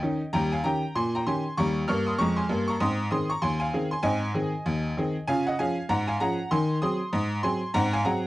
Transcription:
Already playing: D#5 G5
0.03 D#3 C#4 D#4
0.33 D#2 G3 G5 A#5
0.52 F5 G#5
0.64 D#3 C#4 G4 G5 A#5
0.95 A#2 G#5 C6
1.15 G5 A#5
1.27 D#3 C#4 G4 G#5 C6
1.57 D#2 G3 A#5 C#6
1.88 G2 A#3 C#6 F6
2.06 C6 D#6
2.19 F2 G#3 A#5 C#6
2.36 G#5 C6
2.49 G2 A#3
2.68 A#5 C#6
2.80 G#2 C4 C6 D#6
3.11 D#3 C4 G#4 C6 D#6
3.30 A#5 C#6
3.42 D#2 G#5 C6
3.60 F5 G#5
3.74 D#3 C4 G#4
3.91 G#5 C6
4.03 G#2 C4 D#5 G#5
4.34 D#3 C4 G#4
4.66 D#2
4.97 D#3 C4 G#4
5.28 C#3 F4 F5 G#5
5.47 D#5 F#5
5.59 F3 C#4 G#4 F5 G#5
5.89 G#2 F#5 A#5
6.08 F5 G#5
6.20 F3 C#4 G#4 F#5 A#5
6.51 D#3 G#5 C6
6.82 F#3 C4 G#4 C6 D#6
7.13 G#2
7.43 F#3 C4 G#4 G#5 C6
7.74 G#2 C4 F#5 A#5
7.93 F5 G#5
8.05 F#3 C4 G#4 F#5 A#5

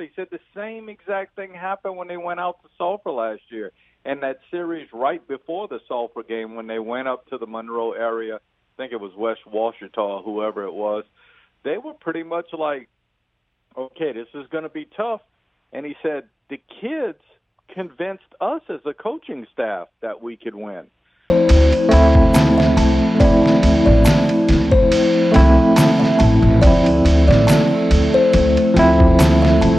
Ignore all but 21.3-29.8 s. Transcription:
Already playing: F3 A3 C4 E4
21.30 C5
21.49 D2, ride
21.72 ride
21.89 D2 A3 C4, ride
21.93 E4
22.15 kick
22.34 A5, snare, ride, shaker
22.58 E5, snare
22.77 C2 A5, ride
23.15 A3
23.19 C4 D5, kick, ride
23.24 E4
23.46 snare
23.63 D2, ride
23.86 A1 D5
24.05 A5, snare, ride, shaker
24.29 ride
24.49 D2, snare, ride
24.71 C5, kick
24.92 ride
25.32 C2 A3 C4, ride
25.36 E4, snare
25.76 A5, snare, ride, shaker
26.00 E5, snare
26.19 A1 A5, ride
26.42 A1
26.58 F3 A3 A4 D5
26.63 D2 C4, kick, ride
26.67 E4
26.86 ride
27.05 D2, ride
27.28 A1 D5, snare
27.47 A5, snare, ride, shaker
27.91 D2, ride
28.14 C5
28.33 D2, ride
28.57 ride
28.74 D2 F3 C4, ride
28.79 E4
29.00 kick
29.19 A5, snare, ride, shaker
29.42 E5, snare
29.61 C2 A5, ride

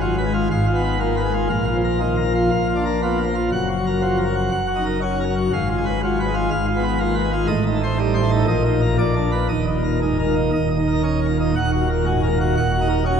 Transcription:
Already playing: G#1 G#2
0.01 F#3 F4
0.18 B4
0.26 G#3
0.34 F4
0.50 G#1 G#2 F5
0.67 F4
0.75 B3
0.84 B4
1.00 A#3 F4
1.17 B4
1.25 G#3
1.34 F4
1.49 A#1 A#2 F5
1.66 F4
1.76 F3
1.84 A#4
2.00 D#3 F4
2.17 A#4
2.27 F3
2.35 F4
2.51 A#1 A#2 F5
2.69 F4
2.76 D4
2.86 A#4
3.02 B3 F4
3.18 A#4
3.25 F3
3.35 F4
3.52 F#1 F#2 F#5
3.70 F#4
3.78 F#3
3.86 A#4
4.02 F3 F#4
4.18 A#4
4.26 F#3
4.35 F#4
4.51 F#1 F#2 F#5
4.68 F#4
4.76 D#4
4.86 A#4
5.02 C#4 F#4
5.20 A#4
5.29 F#3
5.37 F#4
5.53 G#1 G#2 F5
5.69 F4
5.77 G#3
5.85 B4
6.03 F#3 F4
6.20 B4
6.27 G#3
6.34 F4
6.50 G#1 G#2 F5
6.67 F4
6.76 B3
6.83 B4
7.00 A#3 F4
7.15 B4
7.24 G#3
7.32 F4
7.47 A1 A2 D#5
7.66 D#4
7.75 A3
7.83 C5
7.99 G3 D#4
8.14 C5
8.23 A3
8.31 D#4
8.47 A#1 A#2 D#5
8.65 D#4
8.82 A#4
8.99 A#1 A#2 D5
9.16 D4
9.32 B4
9.49 D#1 D#2 D#5
9.67 D#4
9.75 A#2
9.84 A#4
10.02 G#2 D#4
10.19 A#4
10.27 A#2
10.35 D#4
10.52 D#1 D#2 D#5
10.70 D#4
10.78 D#4
10.88 A#4
11.03 C#4 D#4
11.22 A#4
11.30 A#2
11.40 D#4
11.56 D#1 D#2 F#5
11.73 F#4
11.81 A#2
11.90 A#4
12.06 G#2 F#4
12.23 A#4
12.32 A#2
12.41 F#4
12.57 D#1 D#2 F#5
12.73 F#4
12.81 D#4
12.89 A#4
13.06 C#4 F#4

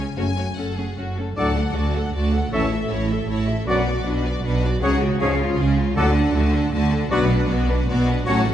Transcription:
Already playing: C#2 C#3 G#5
0.16 F#1 F#2 C#3 A3 C#4 F#4 C#5 G#5
0.37 A3 C#4 F#4 C#5
0.57 F#1 F#2 A3 C#4 A4 F#5
0.77 A3 C#4 G#4
0.98 F#1 F#2 A3 C#4 F#4
1.18 A3 C#4 A4
1.37 D2 A2 F#3 D4 F#4 A4 D5 F#5 A5
1.58 A4 F#5
1.75 D2 F#4 D5 A5
1.95 A4 F#5
2.15 D2 F#4 D5 A5
2.34 A4 F#5
2.52 A1 A2 E3 C#4 E4 A4 C#5 E5 A5
2.72 A4 E5
2.91 A1 A2 E4 C#5 A5
3.10 A4 E5
3.29 A1 A2 E4 C#5 A5
3.48 A4 E5
3.67 B1 F#2 B2 F#3 B3 D4 F#4 B4 D5 F#5
3.87 F#4 D5
4.06 B1 B2 D4 B4 F#5
4.26 F#4 D5
4.44 B1 B2 D4 B4 F#5
4.63 F#4 D5
4.81 C#2 G#2 C#3 F#3 C#4 G#4 C#5 F#5
5.00 F#4 C#5
5.19 C#2 G#2 C#3 F3 C#4 G#4 C#5 F5
5.40 F4 C#5
5.58 C#2 C#3 C#4 G#4 F5
5.77 F4 C#5
5.97 D2 A2 D3 F#3 A3 D4 F#4 A4 D5 F#5 A5
6.16 D4 A4 F#5
6.34 D2 D3 A3 F#4 A5
6.54 D4 A4 F#5
6.73 D2 D3 A3 F#4 A5
6.92 D4 A4 F#5
7.11 B1 F#2 B2 F#3 B3 D4 F#4 B4 D5 F#5
7.31 D4 B4 F#5
7.50 B1 B2 B3 F#4 D5
7.70 D4 B4 F#5
7.88 B1 B2 B3 F#4 D5
8.08 D4 B4 F#5
8.25 A1 A2 F#3 A3 C#4 F#4 C#5 F#5 A5
8.46 C#4 A4 F#5

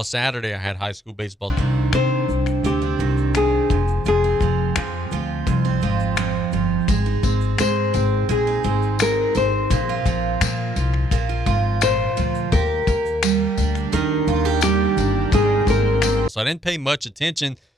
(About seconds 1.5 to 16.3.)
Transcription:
Already playing: C3 D4
1.57 C2 D#3, kick, shaker
1.92 C3 C5, finger snap, shaker
2.28 C2, shaker
2.46 finger snap, shaker
2.63 D2 C3 G4, shaker
2.82 D4
2.99 C2 D#3, shaker
3.17 shaker
3.34 C3 G#4, finger snap, shaker
3.70 F1 F2, kick, shaker
3.88 shaker
4.05 F1 F2 G#4, shaker
4.24 C4
4.40 F1 F3, kick, shaker
4.76 F2, finger snap, shaker
5.11 D2 F3, shaker
5.47 C2 F2, kick, shaker
5.65 C4
5.81 G#1 F3, shaker
6.00 shaker
6.17 F2, finger snap, shaker
6.52 G1 F3, shaker
6.88 G#1 G#3, kick, tambourine, shaker
7.06 D#4
7.23 G#1 C4, kick, tambourine, shaker
7.41 shaker
7.58 G#2 G#3 C5, finger snap, tambourine, shaker
7.94 G#1 C4, tambourine, shaker
8.29 A#1 G#3 G#4, shaker
8.47 D#4
8.64 G#1 C4, shaker
8.82 shaker
8.99 G#3 A#4, finger snap, tambourine, shaker
9.35 G#1 C4 C5, tambourine, shaker
9.70 A#1 A#2, kick, tambourine, shaker
9.89 F4
10.05 A#1 F3, kick, tambourine, shaker
10.41 A#2, finger snap, tambourine, shaker
10.76 C2 F3, tambourine, shaker
10.94 finger snap
11.11 A#1 A#2, kick, tambourine, shaker
11.29 F4
11.46 G#1 F3, kick, tambourine, shaker
11.81 A#2 C5, finger snap, tambourine, shaker
12.17 D2 F3, tambourine, shaker
12.35 shaker
12.52 D#2 G3 A#3 D4 G4 A#4 G5, kick, tambourine, shaker
12.87 D#2 A#3, kick, tambourine, shaker
13.06 shaker
13.23 G3, finger snap, tambourine, shaker
13.57 D2 D4, tambourine, shaker
13.75 finger snap, shaker
13.92 D#2 D#3 A#4, tambourine, shaker
14.27 D#2 F4, shaker
14.45 G4
14.61 G3 G4, finger snap, tambourine, shaker
14.97 G1 D4, tambourine, shaker
15.32 G#1 D#3 G#3 C4 G#4 C5, kick, tambourine, shaker
15.67 G#1 C4 A#4, kick, tambourine, shaker
16.02 C4, finger snap, tambourine, shaker

